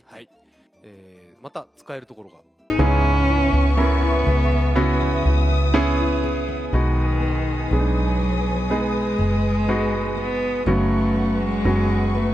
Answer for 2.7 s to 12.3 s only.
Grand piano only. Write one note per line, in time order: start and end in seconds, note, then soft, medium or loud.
2.70 2.82 G#3 medium
2.70 2.79 B3 medium
2.70 2.82 D#4 medium
2.70 2.79 G#4 medium
2.70 2.82 B4 medium
2.79 4.23 G#2 medium
2.79 3.73 B3 medium
2.79 3.73 C#4 medium
2.79 3.73 E4 medium
2.79 3.73 G#4 medium
3.77 4.71 B3 medium
3.77 4.71 C#4 medium
3.77 4.71 E4 medium
3.77 4.71 A#4 medium
4.76 5.69 B3 medium
4.76 5.69 C#4 medium
4.76 5.70 E4 medium
4.76 5.70 F#4 medium
5.74 6.68 B3 medium
5.74 6.68 C#4 medium
5.74 6.68 E4 medium
5.74 6.68 G#4 medium
6.73 7.67 G#3 medium
6.73 7.67 B3 medium
6.73 7.67 D#4 medium
6.73 7.67 F#4 medium
7.72 8.65 G#3 soft
7.72 8.66 B3 soft
7.72 7.78 D4 soft
7.72 8.66 G#4 soft
7.79 8.69 D#4 soft
8.70 9.64 G#3 medium
8.70 9.64 B3 medium
8.70 9.64 D#4 soft
8.70 9.64 G#4 medium
9.69 10.62 G#3 medium
9.69 10.62 B3 medium
9.69 10.62 D#4 medium
9.69 10.62 F#4 medium
10.67 12.10 C#3 medium
10.67 11.60 F#3 medium
10.67 11.60 B3 medium
10.67 11.61 C#4 soft
10.67 11.60 F#4 medium
11.65 12.33 F#3 medium
11.65 12.33 B3 soft
11.65 12.33 C#4 soft
11.65 12.33 F#4 medium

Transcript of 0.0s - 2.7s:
はい。えーまた使えるところが